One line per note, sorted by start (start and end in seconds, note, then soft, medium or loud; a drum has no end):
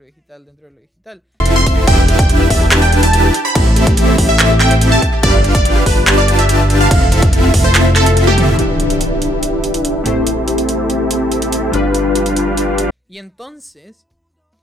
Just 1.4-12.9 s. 1.40 1.85 F1 loud
1.40 1.85 C4 medium
1.40 1.85 E4 medium
1.40 1.85 F4 medium
1.40 1.85 A4 medium
1.40 1.85 E5 loud
1.46 1.53 A4 medium
1.46 closed hi-hat medium
1.56 1.65 E5 medium
1.56 1.72 C6 loud
1.66 1.73 E5 loud
1.66 kick medium
1.66 closed hi-hat medium
1.77 1.84 A4 medium
1.87 2.48 E1 medium
1.87 2.48 D4 medium
1.87 2.48 E4 medium
1.87 1.97 G4 medium
1.87 2.48 G4 medium
1.87 2.48 B4 medium
1.87 2.48 E5 medium
1.87 2.03 G5 loud
1.87 kick loud
1.87 closed hi-hat medium
1.87 crash medium
1.98 2.05 G4 loud
2.08 2.13 G4 loud
2.08 closed hi-hat medium
2.19 2.26 D5 medium
2.19 2.35 G5 medium
2.19 kick loud
2.19 closed hi-hat medium
2.29 2.39 G4 medium
2.29 closed hi-hat medium
2.40 2.44 E5 medium
2.50 3.31 E1 loud
2.50 3.33 D4 medium
2.50 3.33 E4 medium
2.50 2.60 G4 medium
2.50 3.33 G4 medium
2.50 3.33 B4 medium
2.50 2.66 E5 loud
2.50 3.33 A5 loud
2.50 kick medium
2.50 open hi-hat medium
2.61 2.68 G4 loud
2.71 2.76 G4 loud
2.71 clap loud
2.71 closed hi-hat medium
2.82 2.89 D5 medium
2.82 2.92 G5 loud
2.92 3.02 G4 medium
2.92 closed hi-hat medium
3.03 3.07 E5 medium
3.03 3.24 A5 loud
3.03 closed hi-hat medium
3.13 3.23 G4 medium
3.13 closed hi-hat medium
3.24 3.31 G4 loud
3.34 3.39 G4 loud
3.34 closed hi-hat medium
3.45 3.52 C5 medium
3.45 3.66 B5 loud
3.55 4.16 A1 medium
3.55 4.16 C4 medium
3.55 4.16 E4 medium
3.55 3.65 G4 medium
3.55 4.16 G4 medium
3.55 4.16 A4 medium
3.55 4.16 E5 loud
3.55 4.16 E5 medium
3.55 kick loud
3.55 closed hi-hat medium
3.55 crash medium
3.66 3.70 E5 medium
3.76 3.86 G4 medium
3.76 closed hi-hat medium
3.87 3.94 G4 loud
3.87 kick loud
3.87 closed hi-hat medium
3.97 4.02 G4 loud
3.97 closed hi-hat medium
4.08 4.15 C5 medium
4.18 4.99 A1 loud
4.18 5.01 C4 medium
4.18 5.01 E4 medium
4.18 4.28 G4 medium
4.18 5.01 A4 medium
4.18 5.01 E5 loud
4.18 kick medium
4.18 open hi-hat loud
4.29 4.45 E5 loud
4.29 4.33 E5 medium
4.39 4.49 G4 medium
4.39 clap loud
4.39 closed hi-hat medium
4.50 4.57 G4 loud
4.60 4.64 G4 loud
4.60 4.76 G5 medium
4.60 clap medium
4.60 closed hi-hat medium
4.71 4.78 C5 medium
4.71 closed hi-hat medium
4.81 4.91 G4 medium
4.81 closed hi-hat medium
4.92 4.96 E5 medium
4.92 5.08 A5 loud
5.02 5.11 G4 medium
5.02 kick medium
5.02 closed hi-hat medium
5.13 5.20 G4 loud
5.23 5.84 G1 loud
5.23 5.84 D4 medium
5.23 5.84 F4 medium
5.23 5.27 G4 loud
5.23 5.84 G4 medium
5.23 5.84 B4 medium
5.23 5.39 D5 loud
5.23 5.84 F5 medium
5.23 kick loud
5.23 closed hi-hat medium
5.23 crash soft
5.33 5.41 D5 medium
5.44 5.54 G4 medium
5.44 closed hi-hat medium
5.55 5.71 D5 medium
5.55 5.59 F5 medium
5.55 kick loud
5.55 closed hi-hat medium
5.65 5.74 G4 medium
5.65 closed hi-hat medium
5.76 5.83 G4 loud
5.86 6.89 G1 loud
5.86 5.90 G4 loud
5.86 6.89 G4 medium
5.86 6.89 B4 medium
5.86 6.02 B4 loud
5.86 6.89 A5 loud
5.86 kick medium
5.86 open hi-hat medium
5.97 6.04 D5 medium
6.07 6.17 G4 medium
6.07 clap loud
6.07 closed hi-hat medium
6.18 6.28 D5 loud
6.18 6.22 F5 medium
6.28 6.37 G4 medium
6.28 closed hi-hat medium
6.38 6.45 G4 loud
6.38 6.60 E5 medium
6.38 closed hi-hat medium
6.49 6.53 G4 loud
6.49 closed hi-hat medium
6.59 6.66 D5 medium
6.70 6.80 G4 medium
6.70 closed hi-hat medium
6.80 6.85 F5 medium
6.80 7.02 F5 loud
6.91 7.52 F1 loud
6.91 7.51 C4 medium
6.91 7.51 E4 medium
6.91 7.51 F4 medium
6.91 7.51 A4 medium
6.91 7.00 A4 medium
6.91 7.51 E5 loud
6.91 kick loud
6.91 closed hi-hat medium
6.91 crash soft
7.01 7.08 A4 loud
7.12 7.16 A4 loud
7.12 closed hi-hat medium
7.22 7.29 E5 medium
7.22 kick loud
7.22 closed hi-hat medium
7.33 7.43 A4 medium
7.33 closed hi-hat medium
7.44 7.48 F5 medium
7.54 8.57 F1 loud
7.54 7.63 A4 medium
7.54 kick medium
7.54 open hi-hat loud
7.64 7.71 A4 loud
7.64 7.80 C5 loud
7.75 7.79 A4 loud
7.75 clap loud
7.75 closed hi-hat medium
7.85 7.92 E5 medium
7.96 8.06 A4 medium
7.96 8.12 A4 loud
7.96 clap medium
7.96 closed hi-hat medium
8.06 8.11 F5 medium
8.06 closed hi-hat medium
8.17 8.26 A4 medium
8.17 closed hi-hat medium
8.27 8.43 G4 loud
8.27 8.34 A4 loud
8.27 high tom medium
8.38 8.42 A4 loud
8.38 closed hi-hat medium
8.38 mid tom medium
8.48 8.55 E5 medium
8.48 mid tom medium
8.57 10.02 E3 medium
8.57 10.03 D4 medium
8.57 10.03 E4 medium
8.57 10.03 G4 medium
8.57 10.04 G4 medium
8.57 10.03 B4 medium
8.57 closed hi-hat medium
8.57 impact medium
8.61 10.04 E5 medium
8.80 closed hi-hat medium
8.90 closed hi-hat medium
9.01 closed hi-hat medium
9.22 closed hi-hat medium
9.43 closed hi-hat medium
9.64 closed hi-hat medium
9.74 closed hi-hat medium
9.85 closed hi-hat medium
10.04 11.71 A1 medium
10.04 11.70 A3 medium
10.04 11.71 C4 medium
10.04 11.71 E4 medium
10.04 11.71 G4 medium
10.04 11.71 A4 medium
10.04 11.72 C5 medium
10.04 11.71 E5 medium
10.04 closed hi-hat medium
10.27 closed hi-hat medium
10.48 closed hi-hat medium
10.58 closed hi-hat medium
10.69 closed hi-hat medium
10.90 closed hi-hat medium
11.11 closed hi-hat medium
11.32 closed hi-hat medium
11.42 closed hi-hat medium
11.52 closed hi-hat medium
11.71 12.91 G1 medium
11.71 12.91 G3 medium
11.71 12.91 D4 medium
11.71 12.91 F4 medium
11.71 12.91 G4 medium
11.71 12.91 B4 medium
11.71 12.91 F5 medium
11.71 closed hi-hat medium
11.95 closed hi-hat medium
12.15 closed hi-hat medium
12.26 closed hi-hat medium
12.37 closed hi-hat medium
12.57 closed hi-hat medium
12.78 closed hi-hat medium